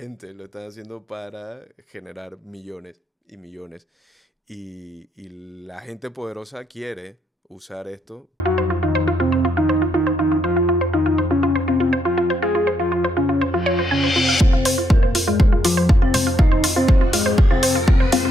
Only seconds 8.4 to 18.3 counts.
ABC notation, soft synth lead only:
X:1
M:4/4
L:1/16
Q:1/4=121
K:Fm
V:1 name="Soft synth lead"
_G2 z E2 z C2 z E2 z E z E z | F3 z E2 z D2 z C2 z F2 z | A2 z F2 z D2 z F2 z D z C z | C3 z B,2 z A,2 z F,2 z C2 z |
E2 z C2 z A,2 z C2 z C z C z |]